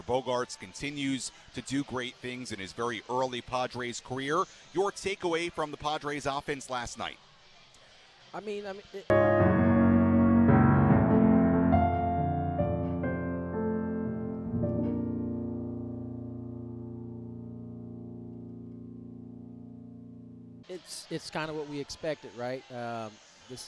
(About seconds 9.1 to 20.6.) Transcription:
9.10 9.36 C#2 medium
9.10 9.37 G#2 medium
9.10 9.36 C#3 medium
9.10 9.37 G#3 medium
9.10 9.24 F4 medium
9.10 9.42 G#4 medium
9.10 10.83 C#5 loud
9.10 9.42 D#5 loud
9.10 9.42 F5 loud
9.24 9.40 F4 medium
9.40 10.86 F#1 medium
9.40 10.86 F#2 medium
9.58 9.92 A#3 medium
9.75 10.10 C#4 medium
9.93 10.27 A#3 medium
10.11 10.87 C#4 medium
10.29 10.68 A#3 medium
10.48 10.86 C#2 medium
10.48 10.88 C#3 medium
10.69 10.89 A#3 medium
10.90 11.69 F1 medium
10.90 11.71 F2 medium
11.10 11.51 A3 medium
11.31 11.72 C4 medium
11.52 11.73 A3 medium
11.72 12.57 F2 soft
11.72 12.61 F5 medium
12.17 12.59 D3 soft
12.58 14.52 F2 soft
12.58 13.06 D5 medium
13.03 14.04 C3 soft
13.03 13.54 C5 medium
13.53 14.61 A3 soft
13.53 14.30 A4 soft
14.05 14.62 C3 soft
14.45 18.28 A#1 soft
14.53 18.36 F2 soft
14.62 18.44 F3 soft
14.62 18.46 D5 soft
14.70 18.53 A#3 soft
14.78 18.61 D4 soft
14.85 18.68 A#4 soft

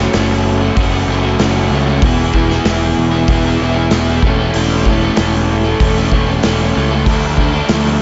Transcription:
0.00 0.12 A3 medium
0.00 0.14 C#4 medium
0.00 0.17 F#4 medium
0.13 0.70 F#1 medium
0.13 0.75 A3 medium
0.13 0.63 C#4 medium
0.13 snare loud
0.13 open hi-hat medium
0.17 0.60 F#4 medium
0.61 0.77 C#4 medium
0.61 0.80 F#4 medium
0.76 1.04 F#1 loud
0.76 1.07 A3 medium
0.76 0.94 C#4 medium
0.76 0.91 F#4 medium
0.76 kick loud
0.76 open hi-hat medium
0.92 1.08 C#4 medium
0.92 1.11 F#4 medium
1.07 1.35 F#1 medium
1.07 1.38 A3 medium
1.07 1.25 C#4 medium
1.12 1.23 F#4 medium
1.23 1.40 C#4 medium
1.23 1.42 F#4 medium
1.39 1.67 F#1 medium
1.39 1.70 A3 medium
1.39 1.72 C#4 loud
1.39 1.75 F#4 loud
1.39 snare loud
1.39 open hi-hat medium
1.70 1.98 C#2 medium
1.70 2.01 A3 medium
1.70 1.89 C#4 medium
1.75 1.86 F#4 medium
1.86 2.03 C#4 medium
1.86 2.05 F#4 medium
2.02 2.58 E1 medium
2.02 2.33 E3 medium
2.02 2.34 B3 medium
2.02 2.36 E4 medium
2.02 2.36 G#4 loud
2.02 kick loud
2.02 open hi-hat medium
2.34 2.65 E3 medium
2.34 2.52 B3 medium
2.34 2.51 E4 medium
2.34 2.49 G#4 medium
2.34 kick medium
2.50 2.65 B3 medium
2.50 2.67 E4 medium
2.50 2.67 G#4 medium
2.50 snare soft
2.65 2.93 E1 medium
2.65 3.27 E3 medium
2.65 3.14 B3 medium
2.65 3.12 E4 medium
2.65 3.10 G#4 medium
2.65 snare loud
2.65 open hi-hat medium
2.97 3.25 E1 medium
3.11 3.28 B3 medium
3.11 3.29 E4 medium
3.11 3.30 G#4 medium
3.28 3.56 E1 medium
3.28 3.59 E3 medium
3.28 3.46 B3 medium
3.28 3.44 E4 medium
3.28 3.43 G#4 medium
3.28 kick loud
3.28 open hi-hat medium
3.44 3.60 B3 medium
3.44 3.61 E4 medium
3.44 3.62 G#4 medium
3.60 3.88 E1 medium
3.60 3.90 E3 medium
3.60 3.77 B3 medium
3.60 3.76 E4 medium
3.60 3.74 G#4 medium
3.75 3.92 B3 medium
3.75 3.93 E4 medium
3.75 3.93 G#4 medium
3.91 4.19 E1 medium
3.91 4.21 E3 medium
3.91 4.22 B3 medium
3.91 4.22 E4 loud
3.91 4.23 G#4 loud
3.91 snare loud
3.91 open hi-hat medium
4.22 4.50 E1 medium
4.22 4.53 E3 medium
4.22 4.42 A3 medium
4.22 4.40 C#4 medium
4.22 kick loud
4.27 4.38 A4 loud
4.39 4.55 A3 medium
4.39 4.55 C#4 medium
4.39 4.57 A4 medium
4.54 5.09 E1 medium
4.54 4.84 E3 medium
4.54 4.86 A3 medium
4.54 4.87 C#4 loud
4.54 open hi-hat medium
4.58 4.89 A4 loud
4.85 5.15 E3 medium
4.85 5.04 A3 medium
4.85 5.02 C#4 medium
4.85 5.00 A4 medium
4.85 kick medium
5.01 5.17 A3 medium
5.01 5.17 C#4 medium
5.01 5.20 A4 medium
5.16 5.73 E1 medium
5.16 5.79 E3 medium
5.16 5.67 A3 medium
5.16 5.65 C#4 loud
5.16 snare loud
5.16 open hi-hat medium
5.20 5.64 A4 loud
5.64 5.80 A3 medium
5.64 5.80 C#4 medium
5.64 5.83 A4 medium
5.80 6.08 E1 medium
5.80 6.10 E3 medium
5.80 5.98 A3 medium
5.80 5.96 C#4 medium
5.80 5.95 A4 medium
5.80 kick loud
5.80 open hi-hat medium
5.95 6.13 A3 medium
5.95 6.13 C#4 medium
5.95 6.14 A4 medium
6.11 6.39 E1 medium
6.11 6.42 E3 medium
6.11 6.30 A3 medium
6.11 6.27 C#4 medium
6.11 6.26 A4 medium
6.11 kick medium
6.26 6.44 A3 medium
6.26 6.44 C#4 medium
6.26 6.46 A4 medium
6.43 6.71 E1 medium
6.43 6.73 E3 medium
6.43 6.75 A3 medium
6.43 6.75 C#4 loud
6.43 6.77 A4 loud
6.43 snare loud
6.43 open hi-hat medium
6.74 7.03 C#2 medium
6.74 7.04 E3 medium
6.74 6.94 A3 medium
6.74 6.91 C#4 medium
6.74 6.90 A4 medium
6.91 7.07 A3 medium
6.91 7.05 C#4 medium
6.91 7.09 A4 medium
7.06 7.61 D2 medium
7.06 7.36 F3 medium
7.06 7.38 A3 medium
7.06 7.39 D4 medium
7.06 7.40 A4 loud
7.06 kick loud
7.06 open hi-hat medium
7.37 7.68 F3 medium
7.37 7.56 A3 medium
7.37 7.54 D4 medium
7.37 7.52 A4 medium
7.37 kick medium
7.52 7.70 D4 medium
7.52 7.72 A4 medium
7.56 7.69 A3 medium
7.69 7.96 D2 medium
7.69 8.01 F3 medium
7.69 8.01 A3 medium
7.69 8.01 D4 medium
7.69 8.01 A4 medium
7.69 snare loud
7.69 open hi-hat medium

